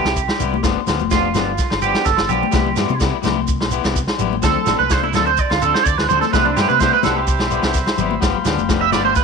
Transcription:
Already playing: clean electric guitar G4
0.04 fingered electric bass C2, clean electric guitar E4 G4, muted clean electric guitar stroke, snare, shekere
0.16 kick, shekere
0.28 snare, low agogo
0.39 fingered electric bass C2, clean electric guitar G3 B3 E4 G4, low conga, shekere
0.54 high conga
0.63 fingered electric bass G1, clean electric guitar F3 B3 D4 G4, kick, snare, low agogo, shekere
0.87 fingered electric bass D2, clean electric guitar F3 B3 G4, snare, low agogo, shekere
0.99 fingered electric bass F1, high conga, shekere
1.11 clean electric guitar F3 B3 D4 F4, kick, snare, shekere
1.15 clean electric guitar G4
1.34 fingered electric bass G1, clean electric guitar F3 B3 D4, snare, high conga, low conga, low agogo, shekere
1.38 clean electric guitar G4
1.58 kick, snare, shekere
1.70 fingered electric bass G1, snare, low agogo
1.82 clean electric guitar F3 B3 D4 G4, shekere
1.86 clean electric guitar G4
1.94 clean electric guitar B3 D4 G4, snare, shekere
2.05 fingered electric bass G1, clean electric guitar A4, kick, snare, shekere
2.17 fingered electric bass G1, snare, low agogo
2.29 fingered electric bass B1, clean electric guitar F3 B3 D4 G4, low conga, shekere
2.43 high conga
2.51 fingered electric bass C2, clean electric guitar G3 B3 E4 G4, kick, snare, low agogo, shekere
2.67 low conga
2.76 fingered electric bass G2, clean electric guitar G3 B3 E4 G4, snare, low agogo, shekere
2.89 fingered electric bass C3, high conga, shekere
3.00 clean electric guitar G3 B3 E4 G4, kick, snare, shekere
3.22 fingered electric bass C2, clean electric guitar G3 B3 E4 G4, snare, high conga, low conga, low agogo, shekere
3.48 kick, shekere
3.61 fingered electric bass B1, snare, low agogo
3.71 clean electric guitar B3 E4 G4, muted clean electric guitar stroke, shekere
3.83 fingered electric bass C2, clean electric guitar B3 E4 G4, snare, shekere
3.96 kick, shekere
4.07 snare, low agogo
4.18 fingered electric bass A1, clean electric guitar G3 B3 E4 G4, low conga, shekere
4.33 high conga
4.42 fingered electric bass D2, clean electric guitar F3 C4 D4 A4, kick, snare, low agogo, shekere
4.57 low conga
4.64 fingered electric bass A1, clean electric guitar F3 C4 D4 A4, snare, low agogo, shekere
4.79 fingered electric bass C2, clean electric guitar B4, high conga
4.90 clean electric guitar F3 D4 A4 C5, muted clean electric guitar stroke, kick, snare, shekere
5.03 clean electric guitar E4, high conga
5.13 fingered electric bass D2, clean electric guitar F3 C4 D4 A4, snare, low conga, low agogo, shekere
5.26 clean electric guitar C5, shekere
5.37 clean electric guitar D5, kick, shekere
5.50 fingered electric bass D2, clean electric guitar F4, snare, low agogo
5.62 clean electric guitar F3 C4 D4 A4, shekere
5.74 clean electric guitar C4 D4 A4 C5, snare
5.86 fingered electric bass D2, clean electric guitar D5, kick, shekere
5.98 fingered electric bass D2, clean electric guitar B4, snare, low agogo
6.09 fingered electric bass D2, clean electric guitar F3 C4 D4 C5, low conga, shekere
6.13 clean electric guitar A4
6.21 clean electric guitar A4, snare, high conga, shekere
6.31 fingered electric bass C2, clean electric guitar G3 B3 E4 B4, transistor combo organ C5 E5 B5, kick, snare, low agogo, shekere
6.36 clean electric guitar G4
6.45 clean electric guitar D4, low conga
6.57 fingered electric bass G2, clean electric guitar G3 B3 G4, snare, low agogo, shekere
6.61 clean electric guitar E4 G4
6.68 fingered electric bass C3, clean electric guitar B4, high conga, shekere
6.80 clean electric guitar G3 B3 E4 C5, kick, snare, shekere
6.84 clean electric guitar G4
6.93 clean electric guitar B4
7.03 fingered electric bass C2, clean electric guitar G3 B3 E4 A4, snare, high conga, low conga, low agogo, shekere
7.07 clean electric guitar G4
7.17 clean electric guitar G4
7.27 kick, shekere
7.39 fingered electric bass B1, snare, low agogo
7.50 clean electric guitar G3 B3 E4 G4, shekere
7.62 fingered electric bass C2, clean electric guitar B3 E4 G4, snare, shekere
7.74 kick, snare, shekere
7.86 snare, low agogo
7.98 fingered electric bass G#1, clean electric guitar G3 B3 E4 G4, low conga, shekere
8.11 high conga
8.21 fingered electric bass G1, clean electric guitar F3 B3 G4, transistor combo organ F5 G5, muted clean electric guitar stroke, kick, snare, low agogo, shekere
8.34 low conga
8.44 fingered electric bass D2, clean electric guitar F3 B3 D4 G4, snare, low agogo, shekere
8.56 fingered electric bass F1, high conga, shekere
8.69 clean electric guitar F3 B3 D4 G4, kick, snare, shekere
8.81 clean electric guitar E5
8.92 fingered electric bass G1, clean electric guitar F3 B3 D4 G4 D5, snare, high conga, low conga, low agogo, shekere
9.05 clean electric guitar C5
9.15 clean electric guitar B4, kick, snare, shekere

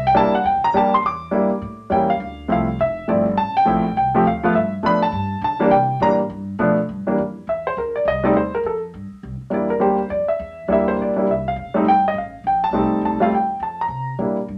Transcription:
Already playing: upright bass C2
0.07 grand piano G5
0.15 upright bass D2, grand piano G3 A#3 D4 E4 A5
0.33 grand piano F#5, muted upright bass stroke
0.44 upright bass E2, grand piano G5
0.55 upright bass C2
0.64 upright bass A#1, grand piano A#5
0.73 upright bass F2, grand piano G3 A#3 D4 G4 A5
0.94 grand piano C6
1.03 upright bass E2, grand piano D6
1.31 upright bass G2, grand piano G3 A#3 D4 E4
1.51 muted upright bass stroke
1.62 upright bass A2
1.90 upright bass E2, grand piano G3 A#3 C#4 E4 G5
2.10 grand piano F5
2.20 upright bass D2
2.48 upright bass C2, grand piano F3 A3 C4 E4 F5
2.79 upright bass F1, grand piano E5
3.08 upright bass G1, grand piano F3 A3 C4 E4 D5
3.37 upright bass A1, grand piano A5
3.57 grand piano G5
3.65 upright bass A#1, grand piano F3 A3 C4 E4
3.96 upright bass C2, grand piano G5
4.14 grand piano F3 A3 C4 G4
4.25 upright bass D2, grand piano F5
4.43 grand piano F3 A3 B3 F4
4.53 upright bass G2, grand piano E5
4.83 upright bass A2, grand piano F3 A3 B3 D4 B5
5.03 grand piano A5
5.12 upright bass G2
5.41 upright bass D3, grand piano A5
5.59 grand piano E3 G3 A#3 D4, muted upright bass stroke
5.70 upright bass C3, grand piano G5
6.00 upright bass A2, grand piano E3 G3 A#3 D4 A#5
6.30 upright bass G2
6.59 upright bass B2, grand piano F3 A3 B3 D4
6.89 upright bass G2
7.07 grand piano E3 G3 A#3 D4, muted upright bass stroke
7.18 upright bass F2
7.47 upright bass E2, grand piano E5
7.67 grand piano C5
7.77 upright bass D2, grand piano A#4
7.96 grand piano D5
8.05 upright bass C2, grand piano D#5
8.24 grand piano G3 A3 C4 D#4 D5
8.32 upright bass D#2, grand piano B4
8.37 grand piano C5
8.55 grand piano A#4
8.63 upright bass F2, grand piano A4
8.94 upright bass G2
9.12 muted upright bass stroke
9.23 upright bass C2
9.41 muted upright bass stroke
9.50 upright bass E2, grand piano G3 A#3 D4 E4 D5
9.70 grand piano A#4
9.80 upright bass D2, grand piano G3 A#3 D4 G4 C5
10.10 upright bass F2, grand piano D5
10.28 grand piano E5, muted upright bass stroke
10.39 upright bass E2
10.68 upright bass D2, grand piano G3 A#3 D4 E4
10.73 grand piano E5
10.88 grand piano C5
10.97 upright bass A#1
11.02 grand piano D5
11.16 grand piano G3 A#3 D4 E4
11.27 upright bass C2
11.31 grand piano E5
11.48 grand piano F5
11.56 upright bass F1
11.74 grand piano G3 A3 C4 D#4, muted upright bass stroke
11.85 upright bass G1, grand piano G5
12.08 grand piano D#5
12.14 upright bass A1
12.18 grand piano F5
12.44 upright bass A#1, grand piano G5
12.64 grand piano A5
12.71 upright bass C2, grand piano G3 A3 C4 D#4
12.90 muted upright bass stroke
13.01 upright bass D2
13.05 grand piano A5
13.11 upright bass C2
13.20 upright bass A1, grand piano G3 A3 C4 F4 F5
13.30 upright bass D#2
13.35 grand piano G5
13.60 upright bass F2, grand piano A5
13.81 grand piano A#5
13.88 upright bass C3
14.19 upright bass A#2, grand piano G3 A#3 D4 E4
14.48 upright bass G2

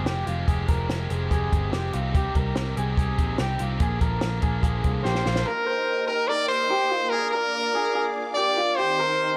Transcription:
0.05 picked electric bass F1, overdriven electric guitar F3 G#3 C4 G4, clean electric guitar G4, snare, closed hi-hat
0.26 picked electric bass F1, overdriven electric guitar F3 G#3 C4 G4, clean electric guitar F4, closed hi-hat
0.48 picked electric bass F1, overdriven electric guitar F2 C3 F3 G#3 C4 G4, clean electric guitar G#4, kick, closed hi-hat
0.68 picked electric bass F1, clean electric guitar A#4, kick, closed hi-hat
0.89 picked electric bass F1, overdriven electric guitar F3 G#3 C4 G4, snare, closed hi-hat
1.10 picked electric bass F1, clean electric guitar G#4, closed hi-hat
1.31 picked electric bass F1, overdriven electric guitar F2 C3 F3 G#3 C4 G4, clean electric guitar G#4, kick, closed hi-hat
1.52 picked electric bass G1, kick, closed hi-hat
1.72 picked electric bass F1, overdriven electric guitar F3 G#3 C4 G4, clean electric guitar G4, snare, closed hi-hat
1.93 picked electric bass C2, overdriven electric guitar C4 D#4 G4, clean electric guitar F4, closed hi-hat
2.13 overdriven electric guitar C3 G3 C4 D#4 G4, clean electric guitar G4, kick, closed hi-hat
2.35 picked electric bass C2, clean electric guitar A#4, kick, closed hi-hat
2.56 picked electric bass C2, overdriven electric guitar G3 C4 D#4 G4, snare, closed hi-hat
2.76 picked electric bass C2, overdriven electric guitar C4 D#4 G4, clean electric guitar G#4, closed hi-hat
2.96 picked electric bass C2, overdriven electric guitar C3 C4 D#4 G4, clean electric guitar G#4, kick, closed hi-hat
3.18 picked electric bass A#1, kick, closed hi-hat
3.38 picked electric bass C2, overdriven electric guitar G3 C4 D#4 G4, clean electric guitar G4, snare, closed hi-hat
3.59 picked electric bass C2, overdriven electric guitar C4 D#4 G4, clean electric guitar F4, closed hi-hat
3.80 picked electric bass A#1, overdriven electric guitar A#2 D3 F3 A#3 D4, clean electric guitar G#4, kick, closed hi-hat
4.01 picked electric bass A#1, clean electric guitar A#4, kick, closed hi-hat
4.21 picked electric bass A#1, overdriven electric guitar D3 F3 A#3 D4, snare, closed hi-hat
4.41 picked electric bass A#1, overdriven electric guitar F3 A#3 D4, clean electric guitar G#4, kick, closed hi-hat
4.62 picked electric bass A#1, overdriven electric guitar A#2 D3 F3 A#3 D4, clean electric guitar G#4, kick, closed hi-hat
4.84 picked electric bass C2, kick, closed hi-hat
5.03 picked electric bass A#1, overdriven electric guitar D3 F3 A#3 D4, clean electric guitar G4, trumpet C5, snare
5.15 snare
5.26 picked electric bass A#1, overdriven electric guitar F3 A#3 D4, clean electric guitar F4, snare
5.36 snare
5.46 clean electric guitar A#4, string machine A#4 D#5 G5 D#6, trumpet A#4
5.66 clean electric guitar C5
6.07 trumpet A#4, clean electric guitar A#4
6.28 clean electric guitar A#4, trumpet D5
6.48 trumpet C5
6.70 clean electric guitar G4
6.91 clean electric guitar F4
7.09 clean electric guitar G#4, trumpet A#4, string machine D5 F5 D6
7.31 trumpet A#4, clean electric guitar A#4
7.75 clean electric guitar G#4
7.95 clean electric guitar G#4
8.34 clean electric guitar G4, trumpet D5
8.57 clean electric guitar F4
8.76 clean electric guitar G4, trumpet C5
8.80 string machine D#4 C5 G5
9.00 clean electric guitar A#4

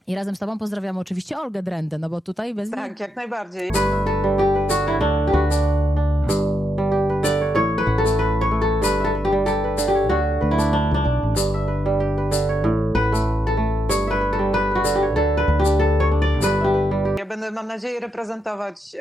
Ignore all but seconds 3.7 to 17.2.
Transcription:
Already playing: kora A3 C#5 F#5
3.74 fingered electric bass G1, kora G2 B4, shaker
3.92 kora E5
4.06 kora A4 B4
4.24 kora G3
4.38 kora G4
4.55 kora B4
4.69 kora D3 F#4, shaker
4.87 kora E4 C#5
5.01 fingered electric bass D2, kora D3 D4
5.27 kora G4
5.32 fingered electric bass D2, kora F#4 B4
5.51 kora D4, shaker
5.97 kora D4
6.29 fingered electric bass G1, kora G2, shaker
6.78 kora G3
6.92 kora G4
7.10 kora B4
7.23 kora D3 D5, shaker
7.41 kora C#5
7.55 fingered electric bass A1, kora A2 C#5
7.78 kora B4
7.87 fingered electric bass A1, kora F#5
7.98 kora A4
8.05 kora A3, shaker
8.19 kora B4
8.41 kora C#5
8.51 kora A3
8.62 kora A4
8.82 fingered electric bass G1, kora G2 B4, shaker
9.00 kora E5
9.04 kora A4
9.15 kora B4
9.25 kora G4
9.32 kora G3
9.46 kora G4 A4, shaker
9.64 kora B4
9.78 kora D3, shaker
9.88 kora G4
9.95 kora C#5
10.09 fingered electric bass D2, kora D3 F#4
10.41 fingered electric bass D2, kora B4
10.51 kora E4
10.58 kora D4, shaker
10.73 kora D4
10.91 fingered electric bass C#2, kora D4
11.04 fingered electric bass B1, kora D4
11.23 fingered electric bass A1
11.36 fingered electric bass G1, kora G2, shaker
11.54 kora E5
11.68 kora B4
11.86 kora G3
12.00 kora G4
12.18 kora B4
12.31 kora D3, shaker
12.49 kora C#5
12.63 fingered electric bass A1, kora A2
12.95 fingered electric bass A1, kora B4 F#5
13.12 kora A3, shaker
13.47 kora A4
13.57 kora A3
13.89 fingered electric bass G1, kora G2 C#5, shaker
14.07 kora B4 E5
14.21 kora B4
14.33 kora A4
14.39 kora G3
14.53 kora G4 B4
14.71 kora B4
14.75 kora F#4
14.84 kora D3, shaker
14.95 kora G4
15.02 kora C#5
15.16 fingered electric bass D2, kora D3 A4
15.37 kora B4
15.48 fingered electric bass D2, kora B4
15.59 kora G4
15.65 kora D4, shaker
15.79 kora A4
16.00 kora C#5
16.11 kora D4
16.22 kora D5
16.42 fingered electric bass G1, kora G2 B4, shaker
16.61 kora G4 E5
16.74 kora B4
16.91 kora G3
17.05 kora G4

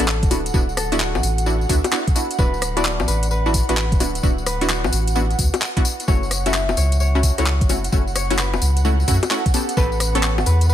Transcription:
Already playing: harp C#5, ambient pad F#5
0.00 sub bass A1, harp A4
0.08 clap, tambourine
0.23 sub bass D1, kick, closed hi-hat, tambourine
0.31 synth stab B3 D4 E4 F#4, open hi-hat, tambourine, high bongo
0.46 closed hi-hat, tambourine
0.54 sub bass D1, synth stab B3 D4 E4 F#4, kick, tambourine
0.69 tambourine
0.77 harp A4, cross-stick, open hi-hat, tambourine
0.92 synth stab B3 D4 E4 F#4, closed hi-hat, tambourine
1.00 harp F#4, clap, tambourine
1.15 sub bass B1, tambourine, high bongo
1.23 sub bass A1, open hi-hat, tambourine
1.38 closed hi-hat, tambourine
1.46 synth stab B3 D4 E4 F#4, tambourine
1.61 tambourine
1.69 sub bass D2, synth stab B3 D4 E4 F#4, kick, open hi-hat, tambourine
1.84 cross-stick, closed hi-hat, tambourine, high bongo
1.92 synth stab B3 D4 E4 F#4, clap, tambourine
2.07 kick, closed hi-hat, tambourine
2.15 synth stab B3 D4 E4 F#4, open hi-hat, tambourine
2.31 closed hi-hat, tambourine
2.38 sub bass D1, synth stab B3 D4 E4 F#4, harp B4, kick, tambourine
2.54 tambourine
2.62 cross-stick, open hi-hat, tambourine
2.77 synth stab B3 D4 E4 F#4, harp D5, closed hi-hat, tambourine
2.85 clap, tambourine
3.00 sub bass B1, tambourine, high bongo
3.08 sub bass A1, harp B4, open hi-hat, tambourine
3.23 closed hi-hat, tambourine
3.31 harp B4, tambourine
3.46 synth stab B3 D4 E4 F#4, tambourine
3.54 kick, open hi-hat, tambourine
3.69 sub bass A1, synth stab B3 D4 E4 F#4, harp B4, cross-stick, closed hi-hat, tambourine
3.77 clap, tambourine
3.92 sub bass D1, kick, closed hi-hat, tambourine
4.00 synth stab B3 D4 E4 F#4, open hi-hat, tambourine, high bongo
4.15 closed hi-hat, tambourine
4.23 sub bass D1, synth stab B3 D4 E4 F#4, kick, tambourine
4.38 tambourine
4.46 harp B4, cross-stick, open hi-hat, tambourine
4.61 synth stab B3 D4 E4 F#4, closed hi-hat, tambourine
4.69 harp F#4, clap, tambourine
4.84 sub bass B1, tambourine, high bongo
4.92 sub bass A1, open hi-hat, tambourine
5.07 closed hi-hat, tambourine
5.15 synth stab B3 D4 E4 F#4, tambourine
5.31 closed hi-hat, tambourine
5.39 sub bass D2, kick, open hi-hat, tambourine
5.54 cross-stick, closed hi-hat, tambourine, high bongo
5.62 clap, tambourine
5.77 synth stab B3 D4 E4 F#4, kick, closed hi-hat, tambourine
5.85 open hi-hat, tambourine
6.00 closed hi-hat, tambourine
6.08 sub bass F#1, synth stab A3 C#4 E4 F#4, harp C#5, ambient pad F#5, kick, tambourine
6.23 tambourine
6.31 cross-stick, open hi-hat, tambourine
6.46 synth stab A3 C#4 E4 F#4, harp E5, closed hi-hat, tambourine
6.54 clap, tambourine
6.69 sub bass E1, tambourine, high bongo
6.77 sub bass C#2, harp C#5, open hi-hat, tambourine
6.92 closed hi-hat, tambourine
7.00 harp C#5, tambourine
7.15 synth stab A3 C#4 E4 F#4, tambourine
7.23 kick, open hi-hat, tambourine
7.38 sub bass C#2, synth stab A3 C#4 E4 F#4, harp C#5, cross-stick, closed hi-hat, tambourine
7.46 clap, tambourine
7.61 sub bass F#1, kick, closed hi-hat, tambourine
7.69 synth stab A3 C#4 E4 F#4, open hi-hat, tambourine, high bongo
7.84 closed hi-hat, tambourine
7.92 sub bass F#1, synth stab A3 C#4 E4 F#4, kick, tambourine
8.07 tambourine
8.15 harp C#5, cross-stick, open hi-hat, tambourine
8.30 synth stab A3 C#4 E4 F#4, closed hi-hat, tambourine
8.38 harp B4, clap, tambourine
8.54 sub bass E1, tambourine, high bongo
8.62 sub bass C#2, open hi-hat, tambourine
8.77 closed hi-hat, tambourine
8.85 synth stab A3 C#4 E4 F#4, tambourine
9.00 tambourine
9.08 sub bass F#2, synth stab A3 C#4 E4 F#4, kick, open hi-hat, tambourine
9.23 cross-stick, closed hi-hat, tambourine, high bongo
9.31 synth stab A3 C#4 E4 F#4, clap, tambourine
9.46 kick, closed hi-hat, tambourine
9.54 synth stab B3 C#4 G4 A4, open hi-hat, tambourine
9.69 closed hi-hat, tambourine
9.77 sub bass A1, synth stab B3 C#4 G4 A4, harp B4, kick, tambourine
9.92 tambourine
10.00 cross-stick, open hi-hat, tambourine
10.15 synth stab B3 C#4 G4 A4, harp C#5, closed hi-hat, tambourine
10.23 clap, tambourine
10.38 sub bass G1, tambourine, high bongo
10.46 sub bass E2, harp B4, open hi-hat, tambourine
10.61 closed hi-hat, tambourine
10.69 harp B4, tambourine

